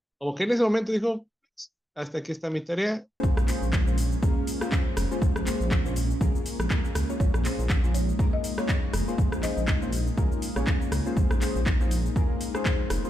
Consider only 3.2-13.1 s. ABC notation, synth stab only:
X:1
M:4/4
L:1/16
Q:"Swing 16ths" 1/4=121
K:Bbm
V:1 name="Synth stab"
[B,DFAc]2 [B,DFAc] z2 [B,DFAc] z2 [B,DFAB]3 [B,DFAc]4 [B,DFAc]- | [B,DFAc]2 [B,DFAc] z2 [B,DFAc] z2 [B,DFAB]3 z [B,DFAB]3 [B,DFAd]- | [B,DFAd]2 [B,DFAc] z2 [B,DFAc] z2 [B,DFAB]3 [B,DFAd]4 [B,DFAc]- | [B,DFAc]2 [B,DFAc] z2 [B,DFAc] z2 [B,DFAB]3 [B,DFAd]4 [B,DFAc]- |
[B,DFAc]2 [B,DFAc] z2 [B,DFAc] z2 [B,DFAB]3 [B,DFAc]4 [B,DFAc] |]